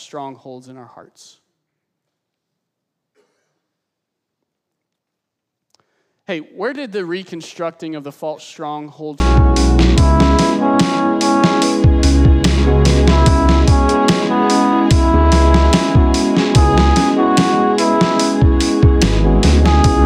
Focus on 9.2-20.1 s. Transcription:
9.20 9.94 B1 medium
9.20 9.97 G#3 medium
9.20 9.98 B3 medium
9.20 9.56 C#4 loud
9.20 9.83 C#4 loud
9.20 9.98 C#4 medium
9.20 9.79 E4 loud
9.20 10.00 E4 loud
9.20 9.99 F#4 medium
9.20 10.19 G#4 loud
9.20 10.39 B4 medium
9.37 kick medium
9.56 9.77 C#4 loud
9.56 open hi-hat medium
9.79 9.89 E4 medium
9.79 snare soft
9.97 10.34 C#2 loud
9.97 10.55 G#3 medium
9.97 20.06 G#3 medium
9.97 10.55 B3 medium
9.97 10.56 C#4 medium
9.97 10.55 E4 loud
9.97 10.56 E4 medium
9.97 20.06 G#4 medium
9.97 kick loud
9.97 open hi-hat medium
10.19 10.38 G#4 loud
10.19 snare medium
10.39 10.59 B4 medium
10.39 snare soft
10.39 open hi-hat medium
10.59 12.61 G#3 medium
10.59 12.62 B3 medium
10.59 12.63 C#4 medium
10.59 11.16 C#4 medium
10.64 12.64 E4 medium
10.79 11.01 C#4 medium
10.79 snare loud
10.79 open hi-hat medium
11.02 11.13 E4 loud
11.21 11.78 C#4 loud
11.21 open hi-hat medium
11.43 11.61 G#4 loud
11.43 snare medium
11.62 11.83 B4 medium
11.62 open hi-hat medium
11.84 kick medium
12.03 13.23 C#2 medium
12.03 12.24 C#4 loud
12.03 open hi-hat medium
12.25 12.36 E4 loud
12.25 kick medium
12.44 snare loud
12.44 open hi-hat medium
12.66 13.22 G#3 medium
12.66 13.22 B3 medium
12.66 13.23 C#4 medium
12.66 13.23 F#4 loud
12.66 12.84 G#4 loud
12.85 13.06 B4 medium
12.85 snare soft
12.85 open hi-hat medium
13.08 13.62 E4 loud
13.08 snare medium
13.26 13.63 C#2 loud
13.26 13.84 G#3 medium
13.26 13.85 B3 medium
13.26 13.47 C#4 loud
13.26 13.85 C#4 medium
13.26 13.86 E4 medium
13.26 kick loud
13.26 open hi-hat medium
13.49 13.60 E4 loud
13.49 snare medium
13.68 14.24 C#4 loud
13.68 kick loud
13.68 open hi-hat medium
13.88 15.90 G#3 medium
13.88 15.91 B3 medium
13.88 15.92 C#4 medium
13.88 14.08 G#4 loud
13.88 closed hi-hat soft
13.93 15.92 E4 medium
14.08 14.30 B4 medium
14.08 snare loud
14.08 open hi-hat medium
14.31 14.86 B3 loud
14.50 14.71 C#4 loud
14.50 open hi-hat medium
14.72 14.83 E4 loud
14.91 16.40 E4 loud
14.91 kick loud
14.91 open hi-hat medium
15.13 15.30 D2 loud
15.13 15.31 G#4 medium
15.32 15.69 C#2 loud
15.32 15.53 B4 medium
15.32 snare soft
15.32 open hi-hat medium
15.54 snare medium
15.73 15.94 C#4 loud
15.73 snare loud
15.73 open hi-hat loud
15.94 16.50 G#3 medium
15.94 16.51 B3 medium
15.94 16.51 C#4 medium
15.94 16.06 E4 loud
15.94 16.52 F#4 loud
15.94 kick loud
16.14 open hi-hat medium
16.37 16.55 G#4 loud
16.37 snare soft
16.55 16.92 C#2 loud
16.55 17.13 G#3 medium
16.55 17.13 B3 medium
16.55 17.14 C#4 medium
16.55 17.14 E4 medium
16.55 17.12 G#4 loud
16.55 16.76 B4 medium
16.55 kick loud
16.55 open hi-hat medium
16.78 snare medium
16.96 17.18 C#4 loud
16.96 snare soft
16.96 open hi-hat medium
17.16 19.18 G#3 medium
17.16 19.19 B3 medium
17.16 19.20 C#4 medium
17.16 17.30 E4 loud
17.16 17.73 F#4 loud
17.22 19.21 E4 medium
17.37 snare loud
17.37 open hi-hat medium
17.60 17.78 G#4 loud
17.78 18.35 E4 loud
17.78 18.00 B4 medium
17.78 open hi-hat medium
18.01 snare medium
18.19 18.41 C#4 loud
18.19 open hi-hat medium
18.42 18.53 E4 loud
18.42 kick medium
18.60 open hi-hat medium
18.83 19.01 G#4 loud
18.83 kick medium
19.02 19.39 G#1 loud
19.02 19.23 B4 medium
19.02 snare loud
19.02 open hi-hat loud
19.23 19.79 G#3 medium
19.23 19.80 B3 medium
19.23 19.80 C#4 medium
19.23 19.81 F#4 loud
19.43 19.80 D2 loud
19.43 19.64 C#4 loud
19.43 snare soft
19.43 open hi-hat medium
19.65 19.76 E4 loud
19.65 20.06 G#4 loud
19.65 snare medium
19.84 20.06 C#2 loud
19.84 20.06 G#3 medium
19.84 20.06 B3 medium
19.84 20.06 C#4 medium
19.84 20.06 E4 medium
19.84 kick loud
19.84 open hi-hat medium

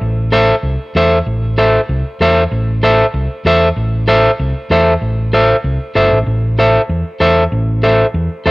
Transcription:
0.01 0.51 A1 medium
0.32 0.54 A4 medium
0.32 0.55 C5 medium
0.32 0.55 E5 medium
0.63 0.76 C2 loud
0.95 1.20 E2 medium
0.95 1.18 A4 medium
0.95 1.18 C5 medium
0.95 1.18 E5 medium
1.26 1.77 A1 loud
1.58 1.80 A4 medium
1.58 1.80 C5 medium
1.58 1.80 E5 medium
1.89 2.02 C2 loud
2.20 2.45 E2 loud
2.20 2.43 A4 medium
2.20 2.43 C5 medium
2.20 2.43 E5 medium
2.51 3.02 A1 loud
2.83 3.05 A4 medium
2.83 3.05 C5 medium
2.83 3.06 E5 loud
3.14 3.27 C2 loud
3.45 3.70 E2 loud
3.45 3.68 A4 medium
3.45 3.68 C5 medium
3.45 3.68 E5 loud
3.76 4.27 A1 loud
4.07 4.30 A4 medium
4.07 4.30 C5 medium
4.07 4.30 E5 loud
4.39 4.52 C2 loud
4.70 4.95 E2 loud
4.70 4.93 A4 medium
4.70 4.93 C5 medium
4.70 4.93 E5 medium
5.01 5.52 A1 medium
5.33 5.55 A4 medium
5.33 5.55 C5 medium
5.33 5.56 E5 medium
5.64 5.77 C2 loud
5.96 6.10 G1 medium
5.96 6.18 A4 medium
5.96 6.18 C5 medium
5.96 6.18 E5 medium
6.11 6.26 A1 medium
6.26 6.77 A1 loud
6.59 6.81 A4 medium
6.59 6.81 C5 medium
6.59 6.81 E5 medium
6.89 7.02 E2 medium
7.20 7.46 E2 loud
7.20 7.43 A4 medium
7.20 7.43 C5 medium
7.20 7.43 E5 medium
7.52 8.03 A1 loud
7.83 8.06 A4 medium
7.83 8.06 C5 medium
7.83 8.06 E5 medium
8.14 8.27 E2 loud
8.46 8.50 E2 loud
8.46 8.50 A4 medium
8.46 8.50 C5 medium
8.46 8.50 E5 medium

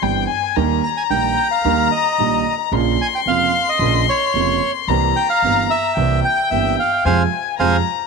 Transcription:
0.02 0.25 G1 soft
0.02 0.25 G2 soft
0.02 0.25 E3 soft
0.02 0.24 G3 soft
0.02 0.25 C4 soft
0.02 0.25 G4 soft
0.02 0.28 G5 medium
0.28 0.57 G#5 medium
0.55 0.79 D#2 medium
0.55 0.79 D#3 medium
0.55 0.79 G3 medium
0.55 0.79 A#3 medium
0.55 0.79 G4 medium
0.55 2.74 A#5 medium
0.84 0.90 A#5 medium
0.97 1.03 G#5 medium
1.10 1.33 A#1 medium
1.10 1.33 A#1 soft
1.10 1.33 A#2 soft
1.10 1.33 D#3 soft
1.10 1.33 G3 soft
1.10 1.33 A#3 soft
1.10 1.33 G4 soft
1.10 1.48 G5 medium
1.51 1.88 F5 medium
1.65 1.87 D#2 medium
1.65 1.88 D#3 medium
1.65 1.87 G3 medium
1.65 1.87 A#3 medium
1.65 1.88 G4 medium
1.91 2.55 D#5 medium
2.18 2.41 A#1 soft
2.18 2.42 A#1 soft
2.18 2.42 A#2 soft
2.18 2.41 D#3 soft
2.18 2.42 G3 soft
2.18 2.42 A#3 soft
2.18 2.42 G4 soft
2.72 2.95 A#1 medium
2.72 2.95 A#2 medium
2.72 2.95 C#3 medium
2.72 2.95 F3 medium
2.72 2.96 A#3 medium
2.72 2.95 F4 medium
2.72 4.90 C6 medium
3.01 3.07 G#5 medium
3.15 3.21 G5 medium
3.26 3.49 F1 medium
3.26 3.49 F1 soft
3.26 3.50 F2 soft
3.26 3.49 C#3 soft
3.26 3.50 F3 soft
3.26 3.49 A#3 soft
3.26 3.50 F4 soft
3.26 3.69 F5 medium
3.69 4.06 D#5 medium
3.79 4.02 A#1 medium
3.79 4.04 A#1 medium
3.79 4.04 A#2 medium
3.79 4.03 C#3 medium
3.79 4.03 F3 medium
3.79 4.04 A#3 medium
3.79 4.04 F4 medium
4.09 4.72 C#5 medium
4.34 4.57 F1 medium
4.34 4.58 F1 soft
4.34 4.58 F2 soft
4.34 4.58 C#3 soft
4.34 4.58 F3 soft
4.34 4.58 A#3 soft
4.34 4.58 F4 soft
4.88 5.11 C2 medium
4.88 5.12 C2 medium
4.88 5.12 C3 medium
4.88 5.12 E3 medium
4.88 5.12 A#3 medium
4.88 5.12 C4 medium
4.88 5.12 G4 medium
4.88 5.97 A#5 medium
5.16 5.28 G5 medium
5.30 5.67 F5 medium
5.42 5.65 G1 medium
5.42 5.66 G1 soft
5.42 5.66 G2 soft
5.42 5.66 E3 soft
5.42 5.66 A#3 soft
5.42 5.66 C4 soft
5.42 5.66 G4 soft
5.70 6.20 E5 medium
5.97 6.19 C2 medium
5.97 6.20 C2 medium
5.97 6.20 C3 medium
5.97 6.20 E3 medium
5.97 6.20 A#3 medium
5.97 6.20 C4 medium
5.97 6.20 G4 medium
5.97 7.06 G5 medium
6.25 6.49 G5 medium
6.51 6.74 G1 soft
6.51 6.74 G2 soft
6.51 6.74 E3 soft
6.51 6.74 A#3 soft
6.51 6.74 C4 soft
6.51 6.74 G4 soft
6.51 6.76 E5 medium
6.79 7.04 F5 medium
7.05 7.25 F2 medium
7.05 7.23 C3 medium
7.05 7.23 F3 medium
7.05 7.23 G#3 medium
7.05 7.23 C5 medium
7.05 7.23 F5 medium
7.05 7.58 G#5 medium
7.05 7.23 G#5 medium
7.59 7.79 F2 medium
7.59 7.77 C3 medium
7.59 7.77 F3 medium
7.59 7.77 G#3 medium
7.59 7.77 C5 medium
7.59 7.77 F5 medium
7.59 7.77 G#5 medium
7.59 8.06 A#5 medium

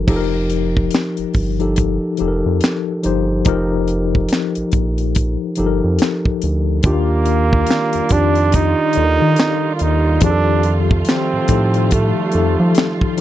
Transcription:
0.07 0.89 F1 loud
0.07 1.25 F3 loud
0.07 1.25 D#4 medium
0.07 1.26 G4 medium
0.07 0.17 A4 medium
0.07 kick loud
0.07 crash medium
0.16 1.29 A#4 loud
0.50 closed hi-hat medium
0.77 kick medium
0.91 snare loud
0.91 closed hi-hat medium
0.95 clap medium
1.17 1.25 G1 soft
1.17 closed hi-hat soft
1.33 1.98 G1 medium
1.33 kick medium
1.33 open hi-hat soft
1.59 2.07 F3 medium
1.59 2.08 D#4 medium
1.59 2.08 G4 medium
1.59 2.09 A4 medium
1.59 closed hi-hat soft
1.76 kick medium
1.76 closed hi-hat medium
2.17 2.43 F1 medium
2.17 2.88 F3 medium
2.17 2.88 D#4 medium
2.17 2.89 G4 medium
2.17 2.28 A4 medium
2.17 closed hi-hat medium
2.28 2.93 A#4 medium
2.46 2.61 F2 loud
2.61 snare loud
2.61 closed hi-hat medium
2.65 clap medium
3.03 3.43 G1 medium
3.03 3.38 F3 medium
3.03 3.38 D#4 medium
3.03 3.39 G4 medium
3.03 3.39 C5 medium
3.03 closed hi-hat medium
3.45 4.27 F1 loud
3.45 4.78 F3 loud
3.45 4.79 D#4 loud
3.45 4.79 G4 loud
3.45 4.80 A#4 loud
3.45 kick loud
3.45 closed hi-hat medium
3.88 closed hi-hat medium
4.15 kick medium
4.29 snare loud
4.29 closed hi-hat medium
4.33 clap medium
4.55 4.64 A#1 medium
4.55 closed hi-hat medium
4.72 5.37 A#1 medium
4.72 kick medium
4.72 closed hi-hat medium
4.98 closed hi-hat soft
5.15 kick medium
5.15 closed hi-hat medium
5.55 5.81 G1 medium
5.55 6.58 F3 medium
5.55 6.59 D#4 medium
5.55 6.59 G4 medium
5.55 closed hi-hat medium
5.60 5.66 A4 medium
5.66 6.63 A#4 medium
5.84 5.99 F2 medium
5.99 snare loud
5.99 closed hi-hat medium
6.03 clap medium
6.25 kick medium
6.42 6.81 D2 medium
6.42 closed hi-hat medium
6.83 7.65 D#2 loud
6.83 7.85 D#3 medium
6.83 10.18 D#3 medium
6.83 13.21 G3 medium
6.83 8.14 A#3 loud
6.83 7.85 D4 medium
6.83 13.21 F4 medium
6.83 7.86 F4 medium
6.83 7.86 G4 loud
6.83 10.18 D5 medium
6.83 kick loud
6.83 closed hi-hat medium
7.25 closed hi-hat medium
7.53 kick loud
7.67 snare loud
7.67 closed hi-hat medium
7.71 clap medium
7.93 8.01 F2 medium
7.93 closed hi-hat medium
8.09 8.74 F2 medium
8.09 8.80 D#3 medium
8.09 8.80 D4 medium
8.09 8.57 D4 loud
8.09 8.81 F4 medium
8.09 8.81 G4 medium
8.09 kick medium
8.09 closed hi-hat medium
8.35 closed hi-hat soft
8.52 9.75 D#4 loud
8.52 kick medium
8.52 closed hi-hat medium
8.93 9.96 D#3 medium
8.93 9.97 F4 medium
8.93 9.97 D5 medium
8.93 closed hi-hat medium
8.97 9.19 D#2 medium
8.97 9.04 A4 medium
9.04 10.01 A#4 medium
9.22 9.37 D#3 medium
9.36 snare loud
9.36 closed hi-hat medium
9.40 clap medium
9.75 9.83 F4 medium
9.75 closed hi-hat medium
9.81 10.19 D#2 medium
9.81 10.23 D#4 loud
10.21 11.03 F2 loud
10.21 11.23 D#3 medium
10.21 11.23 F3 medium
10.21 13.21 F3 medium
10.21 13.21 A3 medium
10.21 10.79 D4 loud
10.21 11.24 G4 medium
10.21 10.31 G#4 medium
10.21 kick loud
10.21 closed hi-hat medium
10.31 11.28 A4 loud
10.63 closed hi-hat medium
10.91 kick loud
11.05 11.94 C4 loud
11.05 snare loud
11.05 closed hi-hat medium
11.10 clap loud
11.33 11.40 A2 soft
11.48 12.13 A2 medium
11.48 12.18 F3 medium
11.48 12.18 D#4 medium
11.48 12.19 G4 medium
11.48 12.19 A4 medium
11.48 kick medium
11.48 closed hi-hat medium
11.74 closed hi-hat soft
11.91 13.18 A3 medium
11.91 kick medium
11.91 closed hi-hat medium
12.32 12.57 F2 medium
12.32 13.02 F3 medium
12.32 13.03 D#4 medium
12.32 13.03 G4 medium
12.32 13.04 A4 medium
12.32 closed hi-hat medium
12.60 12.75 F3 medium
12.75 snare loud
12.75 closed hi-hat medium
12.79 clap medium
13.01 kick medium
13.17 13.21 F3 medium
13.17 closed hi-hat medium

